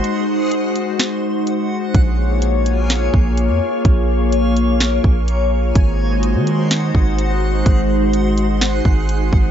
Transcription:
<<
  \new Staff \with { instrumentName = "Synth texture" } { \time 4/4 \key aes \mixolydian \tempo 4 = 126 <aes' ges'' c'''>1 | <bes' aes'' des'''>1~ | <bes' aes'' des'''>1 | <aes' ges'' c'''>1~ |
<aes' ges'' c'''>1 | }
  \new Staff \with { instrumentName = "Ambient pad" } { \time 4/4 \key aes \mixolydian <aes ees' ges' c''>1 | <bes f' aes' des''>1~ | <bes f' aes' des''>1 | <aes ees' ges' c''>1~ |
<aes ees' ges' c''>1 | }
  \new Staff \with { instrumentName = "808-style bass" } { \clef bass \time 4/4 \key aes \mixolydian r1 | bes,,2~ bes,,8 bes,,8. f,16 r8 | bes,,2~ bes,,8 bes,,4. | aes,,4~ aes,,16 ees4~ ees16 aes,,4. |
aes,,2~ aes,,8 aes,,4 aes,,8 | }
  \new DrumStaff \with { instrumentName = "Drums" } \drummode { \time 4/4 hh4 hh8 hh8 <hh sn>4 hh4 | <hh bd>4 hh8 hh8 <hh sn>8 bd8 hh4 | <hh bd>4 hh8 hh8 <hh sn>8 bd8 hh4 | <hh bd>4 hh8 hh8 <hh sn>8 bd8 hh4 |
<hh bd>4 hh8 hh8 <hh sn>8 bd8 hh8 bd8 | }
>>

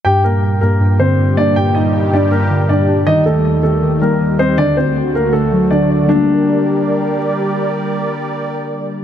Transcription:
<<
  \new Staff \with { instrumentName = "Grand piano" } { \time 4/4 \key g \minor \tempo 4 = 159 <g' g''>8 <bes bes'>4 <bes bes'>4 <c' c''>4 <d' d''>8 | <g' g''>8 <ees' ees''>4 <d' d''>8 <bes bes'>4 <d' d''>4 | <ees' ees''>8 <a a'>4 <a a'>4 <bes bes'>4 <c' c''>8 | <d' d''>8 <c' c''>4 <bes bes'>8 <a a'>4 <d' d''>4 |
d'2. r4 | r1 | }
  \new Staff \with { instrumentName = "Analog synth pad" } { \clef bass \time 4/4 \key g \minor << { <g g'>1~ | <g g'>1~ | <g g'>1 | <a fis'>1 |
<g g' bes' d''>1~ | <g g' bes' d''>1 | } \\ { <g, bes,>1~ | <g, bes,>1 | <ees, ees>1 | <d, d>1 |
r1 | r1 | } >> }
  \new Staff \with { instrumentName = "Synth keys" } { \clef bass \time 4/4 \key g \minor g,4. g,8 g,8 d8 g,8 bes8 | g,4. g,8 g,8 d8 g,8 d'8 | ees4. ees8 ees8 g8 ees8 ees''8 | d4. d8 d8 fis8 d8 d''8 |
<d g bes d'>1~ | <d g bes d'>1 | }
>>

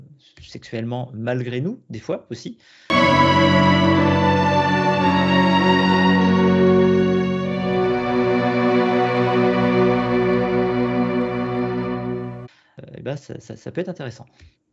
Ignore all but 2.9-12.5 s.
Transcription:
<<
  \new Staff \with { instrumentName = "Violin section" } { \time 4/4 \key b \minor \tempo 4 = 48 b''4 a''4 ais''4 cis''4 | d''1 | }
  \new Staff \with { instrumentName = "Violin section" } { \time 4/4 \key b \minor cis''4 b'8 d''8 cis''8 b'8 ais'8 r8 | <fis' b'>1 | }
  \new Staff \with { instrumentName = "Viola section" } { \time 4/4 \key b \minor << { e'4 d'8 fis'8 e'8 fis'8 fis'8. r16 | b1 | } \\ { d'4 d'4 cis'4 ais8. r16 | fis1 | } >> }
  \new Staff \with { instrumentName = "Cello section" } { \clef bass \time 4/4 \key b \minor fis,2 fis,4.~ fis,16 r16 | b,1 | }
  \new Staff \with { instrumentName = "Double bass section" } { \clef bass \time 4/4 \key b \minor fis,,2 fis,,4.~ fis,,16 r16 | b,,1 | }
>>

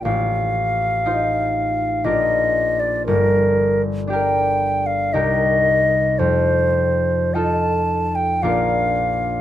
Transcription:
<<
  \new Staff \with { instrumentName = "Flute" } { \time 3/4 \key f \mixolydian \tempo 4 = 58 f''2 ees''8. d''16 | bes'8. r16 g''8. f''16 ees''4 | c''4 a''8. g''16 f''4 | }
  \new Staff \with { instrumentName = "Harp" } { \time 3/4 \key f \mixolydian <a,, f'>4 <ees' f' c''>4 <bes,, d' f' bes'>4 | g,,4 <d' g' bes'>4 <c, ees' g' bes'>4 | f,4 <ees' f' a'>4 <bes,, d' f' bes'>4 | }
>>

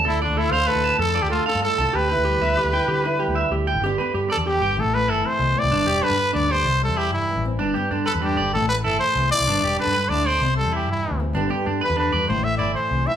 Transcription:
<<
  \new Staff \with { instrumentName = "Trumpet" } { \time 12/8 \key g \mixolydian \tempo 4. = 128 e'8 d'8 e'8 c''8 b'4 a'8. g'16 f'8 a'8 a'4 | b'1~ b'4 r4 | r4. a'8 g'4 a'8 b'8 a'8 c''4 d''8~ | d''4 b'4 d''8 c''4 a'8 g'8 e'4 r8 |
r4. a'8 g'4 a'8 b'8 a'8 c''4 d''8~ | d''4 b'4 d''8 c''4 a'8 g'8 e'4 r8 | r4. b'8 b'4 c''8 e''8 d''8 c''4 e''8 | }
  \new Staff \with { instrumentName = "Clean electric guitar" } { \time 12/8 \key g \mixolydian a'8 d''8 a'8 f''8 a'8 a''8 a'8 d''8 a'8 f''8 a'8 a''8 | g'8 b'8 g'8 e''8 g'8 g''8 g'8 b'8 g'8 e''8 g'8 g''8 | g'8 b'8 g'8 d''8 g'8 g''8 r4 e'8 r4. | d'8 g'8 d'8 b'8 d'8 d''8 r4 e'8 r4. |
d'8 g'8 d'8 b'8 d'8 d''8 r4 e'8 r4. | d'8 g'8 d'8 b'8 d'8 d''8 r4 e'8 r4. | d'8 g'8 d'8 b'8 d'8 d''8 r4 e'8 r4. | }
  \new Staff \with { instrumentName = "Nylon-string guitar" } { \clef bass \time 12/8 \key g \mixolydian << { r8 f'4 d'2 f'4 d'4 f'8 | r8 e'4 b4 e'4 e'2 e'8 | <d b d' g'>8 b2~ b8 r8 a2~ a8 | r8 g2 g'8 r8 g2 c'8 |
r8 b2 d'8 r8 a2 e'8 | r2. r8 g2 c'8 | <d b d' g'>8 b2~ b8 r8 a2 e'8 | } \\ { d4 a4 a,4 d4 a4 a,4 | d4 g4 d4 d4 g4 d4~ | d4 d8 e,8 f,8 g,8 a,4 e8 c8 b,8 a,8 | g,4 d4 g,4 c4 e4 g,4 |
g,4 d4 g,4 a,4 e4 e,4 | g,4 d8 g,8 a,8 b,8 c4 e4 g,4 | g,4 d8 e,8 f,8 g,8 a,4 e4 e,4 | } >> }
  \new Staff \with { instrumentName = "Fingered electric bass" } { \clef bass \time 12/8 \key g \mixolydian d,8. d,8. d,8 r16 d,8 r16 f,8. d,8 r8 g,8 r16 c,16 r16 | d,8. d,8. d,8 r16 d,8 r16 d4~ d16 d,8 r16 d,8. aes,,16 | g,,8 r8 g,8 r16 e,8. g,,8 a,,16 a,,8. g,,8 r8 c,8 r16 c,16 | g,,8 e,,8 r16 g,8. d,4 c,8. e,8. g,8. a,,8. |
g,,8 r8 g,8 r16 e,8. g,,8 a,,16 a,,8. g,,8 r8 c,8 r16 c,16 | g,,8 e,,8 r16 g,8. d,4 c,8. e,8. g,8. d,8. | g,,8 r8 g,8 r16 e,8. e,8 a,,16 a,,8. g,,8 r8 c,8 r8 | }
>>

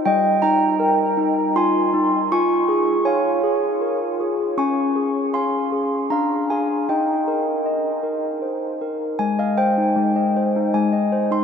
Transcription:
\new Staff \with { instrumentName = "Handbells" } { \time 3/4 \key aes \major \tempo 4 = 79 << { <ees'' g''>8 <g'' bes''>4. <aes'' c'''>4 | <aes'' des'''>4 <f'' aes''>4. r8 | <aes'' des'''>4 <aes'' c'''>4 <f'' bes''>8 <f'' aes''>8 | <ees'' g''>2 r4 |
aes''16 f''16 g''4. aes''8. c'''16 | } \\ { g8 ees'8 bes'8 ees'8 f'8 ees'8 | f'8 aes'8 des''8 aes'8 bes'8 aes'8 | des'8 aes'8 f''8 aes'8 d'8 aes'8 | ees'8 bes'8 ees''8 bes'8 c''8 bes'8 |
aes16 ees''16 c''16 ees'16 aes16 ees''16 c''16 ees'16 aes16 ees''16 c''16 ees'16 | } >> }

